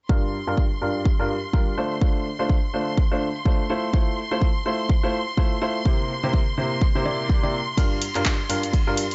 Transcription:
0.09 0.36 G2 medium
0.09 0.36 G3 medium
0.09 0.36 D4 medium
0.09 0.36 F4 medium
0.09 0.36 A#4 medium
0.09 9.14 C6 medium
0.09 kick loud
0.47 0.62 G2 medium
0.47 0.62 G3 medium
0.47 0.62 D4 medium
0.47 0.62 F4 medium
0.47 0.62 A#4 medium
0.57 kick medium
0.82 1.08 G2 medium
0.82 1.08 G3 medium
0.82 1.08 D4 medium
0.82 1.08 F4 medium
0.82 1.08 A#4 medium
1.05 kick loud
1.19 1.34 G2 medium
1.19 1.34 G3 medium
1.19 1.34 D4 medium
1.19 1.34 F4 medium
1.19 1.34 A#4 medium
1.53 1.71 G3 medium
1.53 1.71 D4 medium
1.53 1.71 F4 medium
1.53 1.71 A#4 medium
1.53 kick medium
1.77 1.95 D3 medium
1.77 1.95 A3 medium
1.77 1.95 D4 medium
1.77 1.95 F4 medium
1.77 1.95 C5 medium
2.01 2.28 D3 medium
2.01 2.28 A3 medium
2.01 2.28 D4 medium
2.01 2.28 F4 medium
2.01 2.28 C5 medium
2.01 kick loud
2.39 2.54 D3 medium
2.39 2.54 A3 medium
2.39 2.54 D4 medium
2.39 2.54 F4 medium
2.39 2.54 C5 medium
2.49 kick loud
2.74 3.00 D3 medium
2.74 3.00 A3 medium
2.74 3.00 D4 medium
2.74 3.00 F4 medium
2.74 3.00 C5 medium
2.98 kick loud
3.11 3.26 D3 medium
3.11 3.26 A3 medium
3.11 3.26 D4 medium
3.11 3.27 F4 medium
3.11 3.26 C5 medium
3.46 3.63 A3 medium
3.46 3.63 D4 medium
3.46 3.63 F4 medium
3.46 3.63 C5 medium
3.46 kick loud
3.70 3.87 A3 medium
3.70 3.87 E4 medium
3.70 3.87 F4 medium
3.70 3.87 C5 medium
3.94 4.20 A3 medium
3.94 4.20 E4 medium
3.94 4.20 F4 medium
3.94 4.20 C5 medium
3.94 kick loud
4.31 4.46 A3 medium
4.31 4.46 E4 medium
4.31 4.46 F4 medium
4.31 4.46 C5 loud
4.42 kick loud
4.66 4.92 A3 medium
4.66 4.92 E4 medium
4.66 4.92 F4 medium
4.66 4.92 C5 medium
4.89 kick loud
5.03 5.18 A3 medium
5.03 5.18 E4 medium
5.03 5.18 F4 medium
5.03 5.18 C5 medium
5.37 5.55 A3 medium
5.37 5.55 E4 medium
5.37 5.55 F4 medium
5.37 5.55 C5 medium
5.37 kick loud
5.62 5.79 A3 medium
5.62 5.79 E4 medium
5.62 5.79 F4 medium
5.62 5.79 C5 medium
5.85 6.12 C3 medium
5.85 6.12 A#3 medium
5.85 6.12 E4 medium
5.85 6.12 G4 medium
5.85 6.12 C5 medium
5.85 kick loud
6.23 6.38 C3 medium
6.23 6.38 A#3 medium
6.23 6.38 E4 medium
6.23 6.38 G4 medium
6.23 6.38 C5 medium
6.33 kick loud
6.58 6.84 C3 medium
6.58 6.84 A#3 medium
6.58 6.84 E4 medium
6.58 6.84 G4 medium
6.58 6.84 C5 medium
6.81 kick loud
6.95 7.04 C3 medium
6.95 7.04 A#3 medium
6.95 7.03 E4 medium
6.95 7.04 G4 medium
6.95 7.04 C5 medium
7.05 7.40 C3 medium
7.05 7.40 A#3 medium
7.05 7.40 E4 medium
7.05 7.40 G4 medium
7.05 7.40 D5 medium
7.29 kick medium
7.43 7.58 C3 medium
7.43 7.58 A#3 medium
7.43 7.58 E4 medium
7.43 7.58 G4 medium
7.43 7.58 D5 medium
7.78 8.04 G2 medium
7.78 8.04 G3 medium
7.78 8.04 D4 medium
7.78 8.04 F4 medium
7.78 8.04 A#4 medium
7.78 kick loud
7.78 closed hi-hat soft
7.78 ride medium
8.02 open hi-hat medium
8.02 ride medium
8.15 8.30 G2 medium
8.15 8.30 G3 medium
8.15 8.30 D4 medium
8.15 8.30 F4 medium
8.15 8.30 A#4 medium
8.15 clap soft
8.15 closed hi-hat medium
8.25 kick loud
8.25 snare loud
8.25 clap loud
8.25 closed hi-hat soft
8.25 ride medium
8.49 8.76 G2 medium
8.49 8.76 G3 medium
8.49 8.76 D4 medium
8.49 8.76 F4 medium
8.49 8.76 A#4 medium
8.49 open hi-hat loud
8.49 ride medium
8.63 closed hi-hat medium
8.73 kick loud
8.73 closed hi-hat soft
8.73 ride medium
8.87 9.02 G2 medium
8.87 9.02 G3 medium
8.87 9.02 D4 medium
8.87 9.02 F4 medium
8.87 9.02 A#4 medium
8.97 open hi-hat loud
8.97 ride medium

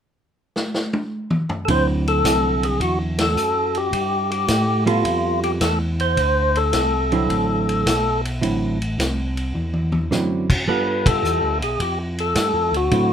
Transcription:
0.56 snare medium
0.74 snare medium
0.93 high tom medium
1.30 mid tom medium
1.49 floor tom medium
1.65 2.23 D2 medium
1.65 3.27 D3 medium
1.65 3.27 F#3 medium
1.65 1.69 A4 medium
1.65 kick soft
1.65 ride medium
1.70 3.27 C4 medium
1.70 3.27 E4 medium
1.70 1.87 C5 loud
2.08 2.66 A4 loud
2.08 ride soft
2.24 2.79 C2 medium
2.24 kick soft
2.24 snare medium
2.24 hi-hat pedal medium
2.24 ride medium
2.63 2.80 G#4 medium
2.63 ride soft
2.80 3.35 E2 medium
2.80 2.99 F#4 medium
2.80 kick soft
2.80 ride medium
3.18 3.78 A4 medium
3.18 snare medium
3.18 ride medium
3.35 3.91 F#2 medium
3.35 hi-hat pedal medium
3.75 4.31 G4 medium
3.75 ride soft
3.92 4.47 G2 medium
3.92 kick soft
3.92 ride medium
4.31 4.84 G4 medium
4.31 ride soft
4.48 5.04 A2 medium
4.48 kick soft
4.48 snare medium
4.48 hi-hat pedal medium
4.48 ride medium
4.86 5.58 G3 medium
4.86 5.58 B3 medium
4.86 5.58 F4 medium
4.86 5.40 F4 medium
4.86 5.58 A4 medium
4.86 ride soft
5.04 5.60 F2 medium
5.04 kick soft
5.04 ride medium
5.43 5.52 G4 medium
5.43 ride soft
5.60 6.16 E2 medium
5.60 5.79 A4 medium
5.60 kick soft
5.60 snare medium
5.60 hi-hat pedal medium
5.60 ride medium
6.00 6.59 C5 loud
6.00 ride soft
6.16 6.72 D2 medium
6.16 kick soft
6.16 ride medium
6.55 8.21 A4 medium
6.55 ride soft
6.73 7.28 C2 medium
6.73 kick soft
6.73 snare medium
6.73 hi-hat pedal medium
6.73 ride medium
7.12 7.83 D3 medium
7.12 7.83 F#3 medium
7.12 7.83 C4 medium
7.12 7.83 E4 medium
7.12 ride soft
7.30 7.85 A1 medium
7.30 kick soft
7.30 ride soft
7.69 ride soft
7.86 8.41 B1 medium
7.86 kick soft
7.86 snare medium
7.86 hi-hat pedal medium
7.86 ride medium
8.25 ride soft
8.41 8.97 A1 medium
8.41 8.77 D3 soft
8.41 8.77 F#3 medium
8.41 8.77 C4 medium
8.41 8.77 E4 medium
8.41 kick soft
8.41 ride medium
8.82 ride soft
8.98 9.53 C2 medium
8.98 kick soft
8.98 snare medium
8.98 hi-hat pedal medium
8.98 ride medium
9.37 ride soft
9.54 10.09 E2 medium
9.54 mid tom soft
9.73 mid tom medium
9.92 mid tom medium
10.11 10.66 F#2 medium
10.11 10.46 D3 medium
10.11 10.46 F#3 medium
10.11 10.46 C4 medium
10.11 10.47 E4 medium
10.11 snare medium
10.11 hi-hat pedal medium
10.50 kick medium
10.50 crash medium
10.67 11.22 G2 medium
10.67 11.54 G3 medium
10.67 11.55 B3 medium
10.67 11.55 F4 medium
10.67 11.55 A4 medium
10.67 11.08 B4 medium
10.67 kick soft
11.06 11.59 A4 medium
11.06 kick medium
11.06 ride medium
11.23 11.42 E2 medium
11.23 hi-hat pedal medium
11.41 11.61 D2 medium
11.60 11.78 B1 medium
11.60 11.81 G#4 medium
11.60 ride soft
11.80 12.34 F2 medium
11.80 11.99 G4 medium
11.80 kick soft
11.80 ride medium
12.18 12.77 A4 medium
12.18 ride soft
12.35 12.54 G2 medium
12.35 kick soft
12.35 snare medium
12.35 hi-hat pedal medium
12.35 ride medium
12.53 12.72 F2 medium
12.72 12.90 D2 medium
12.72 ride soft
12.77 13.13 F#4 loud
12.91 13.13 A2 medium
12.91 13.13 D3 soft
12.91 13.13 F#3 soft
12.91 13.13 C4 soft
12.91 13.13 E4 medium
12.91 kick soft
12.91 ride medium

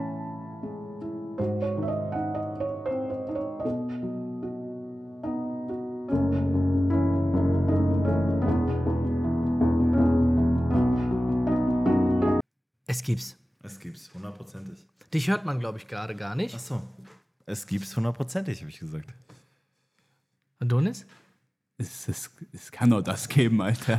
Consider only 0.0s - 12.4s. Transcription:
0.00 1.36 A2 soft
0.00 0.97 E3 soft
0.00 1.36 C#4 soft
0.00 1.41 C#5 soft
0.00 1.41 G#5 medium
0.00 1.41 A5 medium
0.00 1.41 B5 medium
0.63 1.37 G#3 soft
1.01 1.38 E4 soft
1.38 3.61 G#2 medium
1.38 2.50 F#4 soft
1.38 1.62 C5 medium
1.62 1.81 C#5 medium
1.77 3.23 D#3 soft
1.83 1.89 E5 medium
1.88 2.15 D#5 medium
2.12 3.27 D#4 soft
2.12 2.39 F#5 medium
2.35 2.63 D#5 medium
2.60 2.88 C#5 medium
2.86 3.08 C5 medium
2.91 3.63 C4 soft
3.10 3.35 C5 medium
3.29 3.65 D#4 soft
3.35 3.63 C#5 medium
3.60 5.19 D#5 medium
3.65 6.06 B2 medium
3.65 5.22 A4 soft
4.03 5.64 F#3 soft
4.43 5.68 F#4 soft
5.23 6.06 B3 soft
5.23 6.12 D#4 medium
5.69 6.10 F#4 soft
6.08 7.33 F#1 medium
6.08 6.52 F#2 medium
6.08 6.89 A3 soft
6.08 6.87 C#4 medium
6.32 6.72 C#3 soft
6.54 7.32 F#2 soft
6.74 7.12 C#3 soft
6.90 7.66 C#4 medium
6.90 7.71 E4 medium
6.94 8.07 E3 soft
7.13 7.51 C#3 soft
7.34 8.44 F#1 medium
7.34 7.71 F#2 medium
7.53 7.89 C#3 soft
7.68 8.06 A3 medium
7.68 8.04 D#4 medium
7.73 8.45 F#2 soft
7.90 8.27 C#3 soft
8.05 8.45 E3 medium
8.05 8.43 A3 medium
8.05 8.46 C#4 medium
8.28 8.46 C#3 soft
8.42 9.93 G#3 medium
8.42 10.00 B3 medium
8.47 9.60 E1 medium
8.47 8.85 E2 medium
8.68 9.03 B2 medium
8.86 9.59 E2 medium
9.05 9.41 B2 medium
9.24 10.36 E3 medium
9.43 9.78 B2 soft
9.61 10.70 E1 medium
9.61 9.98 E2 medium
9.80 10.17 B2 medium
9.93 10.73 C#4 medium
9.98 10.72 E2 soft
9.98 10.69 G#3 medium
10.19 10.53 B2 medium
10.37 10.73 E3 medium
10.55 10.72 B2 soft
10.71 12.41 B1 medium
10.71 10.91 B2 medium
10.71 11.50 B3 medium
10.76 11.09 F#3 medium
10.92 11.27 B2 medium
11.11 11.47 F#3 medium
11.29 11.66 B2 medium
11.47 11.84 F#3 medium
11.47 11.84 D#4 medium
11.52 11.86 B3 medium
11.67 12.05 B2 medium
11.85 12.41 F#2 medium
11.85 12.24 F#3 medium
11.85 12.26 F#4 medium
11.90 12.24 D#4 medium
12.07 12.41 B2 medium
12.22 12.41 F#3 soft
12.22 12.41 G#4 medium
12.27 12.41 D#4 medium

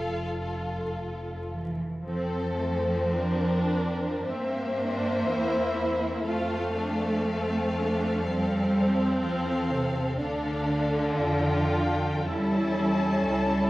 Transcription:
0.00 1.80 F1 medium
0.00 1.46 F2 medium
0.00 1.84 F4 medium
0.00 1.47 A4 medium
0.00 1.84 A4 medium
0.00 0.93 F5 medium
1.51 2.02 E3 medium
2.05 4.22 F2 medium
2.05 4.26 F3 medium
2.05 4.22 C4 medium
2.05 2.55 C4 medium
2.05 3.09 A4 medium
2.05 4.23 C5 medium
2.59 3.13 A3 medium
3.13 4.26 D4 medium
3.13 4.26 A#4 medium
4.26 5.28 G2 medium
4.26 6.26 A#3 loud
4.26 6.22 C4 medium
4.26 4.79 C4 medium
4.26 6.26 C5 medium
4.26 6.22 E5 medium
4.79 5.28 D4 medium
5.28 6.26 E2 medium
5.28 6.26 E4 medium
6.25 9.18 F2 medium
6.25 8.20 A3 loud
6.25 9.17 C4 medium
6.25 6.76 F4 medium
6.25 9.17 A4 medium
6.25 9.18 F5 medium
6.76 7.25 D4 medium
7.26 7.75 C4 medium
7.76 8.24 D4 medium
8.24 9.21 G3 loud
8.24 10.18 C4 medium
9.20 10.18 E2 medium
9.20 9.69 F3 loud
9.20 10.16 C4 medium
9.20 10.16 A4 medium
9.20 10.16 F5 medium
9.70 10.18 C3 medium
10.17 11.17 D2 medium
10.17 12.27 D3 loud
10.17 12.27 D4 medium
10.17 11.16 D4 medium
10.17 12.23 A4 medium
10.17 11.16 F5 medium
11.17 12.25 F2 medium
11.17 12.27 F4 medium
11.17 12.25 G5 medium
12.26 13.29 E2 medium
12.26 13.70 G3 loud
12.26 13.70 C#4 medium
12.26 13.28 E4 medium
12.26 13.70 A4 medium
12.26 13.70 A5 medium
13.29 13.70 C#2 medium
13.29 13.70 E4 medium

